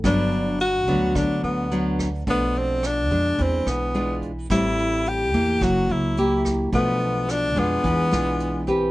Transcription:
<<
  \new Staff \with { instrumentName = "Tenor saxophone" } { \time 4/4 \key g \mixolydian \tempo 4 = 108 d'4 fis'4 d'8 b4 r8 | b8 c'8 d'4 c'8 b4 r8 | e'4 g'4 fis'8 e'4 r8 | b4 d'8 b2 r8 | }
  \new Staff \with { instrumentName = "Nylon-string guitar" } { \time 4/4 \key g \mixolydian << { <fis b d'>4 r8 <fis b d'>4. <fis b d'>8 r8 | <f a d'>4. <gis d'>4. <gis d' f'>8 r8 | <g c' e'>4. <bes e'>4. <ais e' g'>4 | <f a d'>4. <gis d' f'>4 <gis d' f'>4 <c' g' b'>8 | } \\ { g,2 d2 | b,2 e2 | a,2 fis2 | b,2 e2 | } >> }
  \new Staff \with { instrumentName = "Upright bass" } { \clef bass \time 4/4 \key g \mixolydian g,,4. d,8 d,8 d,4. | b,,4. f,8 e,8 b,,4. | a,,4. e,8 fis,,8 cis,4. | b,,4. f,8 e,8 b,,4. | }
  \new DrumStaff \with { instrumentName = "Drums" } \drummode { \time 4/4 <hh bd ss>8 hh8 hh8 <hh bd>8 <hh bd ss>8 hh8 hh8 <hh bd ss>8 | <hh bd>8 hh8 <hh ss>8 <hh bd>8 <hh bd>8 <hh ss>8 hh8 <hh bd>8 | <hh bd ss>8 hh8 hh8 <hh bd>8 <hh bd ss>8 hh8 hh8 <hh bd ss>8 | <hh bd>8 hh8 <hh ss>8 <hh bd>8 <hh bd>8 <hh ss>8 hh8 <hh bd>8 | }
>>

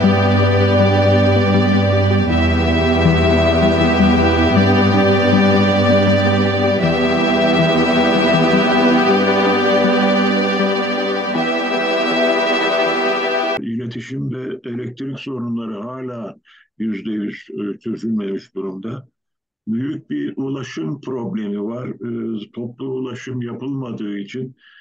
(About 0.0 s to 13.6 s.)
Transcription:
<<
  \new Staff \with { instrumentName = "Violin section" } { \time 6/8 \key e \minor \tempo 4. = 53 d''2. | e''2. | d''2. | e''2. |
d''2. | e''2. | }
  \new Staff \with { instrumentName = "Analog synth pad" } { \time 6/8 \key e \minor << { d''2. | e''2. | d''2. | e''2. |
d''2. | e''2. | } \\ { <g b g'>2. | <g b g'>2.~ | <g b g'>2. | <g b g'>2.~ |
<g b g'>2. | <g b g'>2. | } >> }
  \new Staff \with { instrumentName = "Violin section" } { \time 6/8 \key e \minor g'2. | g'2.~ | g'2. | g'2.~ |
g'2. | g'2. | }
  \new Staff \with { instrumentName = "Synth pluck" } { \time 6/8 \key e \minor g16 r16 d'16 r16 g16 g'16 r16 b16 g16 b16 g'16 g'16 | e16 r16 b16 r16 e16 e'16 r16 g16 e16 g16 e'16 e'16 | g16 r16 d'16 r16 g16 g'16 r16 b16 g16 b16 g'16 g'16 | e16 r16 b16 r16 e16 e'16 r16 g16 e16 g16 e'16 e'16 |
g16 r16 d'16 r16 g16 g'16 r16 b16 g16 b16 g'16 g'16 | e16 r16 b16 r16 e16 e'16 r16 g16 e16 g16 e'16 e'16 | }
  \new Staff \with { instrumentName = "Viola section" } { \time 6/8 \key e \minor b2. | b2.~ | b2. | b2.~ |
b2. | b2. | }
  \new Staff \with { instrumentName = "Cello section" } { \clef bass \time 6/8 \key e \minor g,2. | e,2. | g,2. | e,2. |
g,2. | e,2. | }
>>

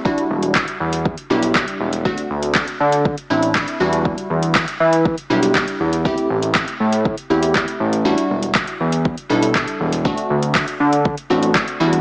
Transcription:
<<
  \new Staff \with { instrumentName = "Synth pluck" } { \time 4/4 \key e \minor \tempo 4 = 120 <g d' e' fis'>4. r4 <g d' e' g'>4 r8 | <a c' d' fis'>4. r4 <a c' d' e'>4 <g d' e' fis'>8~ | <g d' e' fis'>4 r4. <g d' e' g'>4 r8 | <a c' e' g'>4. r4 <a c' e' g'>4 r8 |
<g d' e' fis'>4. r4 <g d' e' a'>4 r8 | <a c' d' fis'>4. r4 <a c' d' fis'>4 <g d' e' fis'>8 | }
  \new Staff \with { instrumentName = "Analog synth bass" } { \clef bass \time 4/4 \key e \minor r8 e,,4 e,4 b,,4 e,,8~ | e,,8 d,4 d4 a,,4 e,8~ | e,8 e,4 e4 b,,4 e,8~ | e,8 a,,4 a,4 e,4 a,,8~ |
a,,8 e,,4 e,4 b,,4 e,,8~ | e,,8 d,4 d4 a,,4 e,8 | }
  \new DrumStaff \with { instrumentName = "Drums" } \drummode { \time 4/4 bd16 hh8 hh16 <hc bd>16 hh8 hh16 bd16 hh8 hh16 <hc bd>16 hh8 hh16 | bd16 hh8 hh16 <hc bd>16 hh8 hh16 bd16 hh8 hh16 <hc bd>16 hh8 hh16 | bd16 hh8 hh16 <hc bd>16 hh8 hh16 bd16 hh8 hh16 <hc bd>16 hh8 hh16 | bd16 hh8 hh16 <hc bd>16 hh8 hh16 bd16 hh8 hh16 <hc bd>16 hh8 hh16 |
r16 hh8 hh16 <hc bd>16 hh8 hh16 bd16 hh8 hh16 <hc bd>16 hh8 hh16 | bd16 hh8 hh16 <hc bd>16 hh8 hh16 bd16 hh8 hh16 <hc bd>16 hh8 hh16 | }
>>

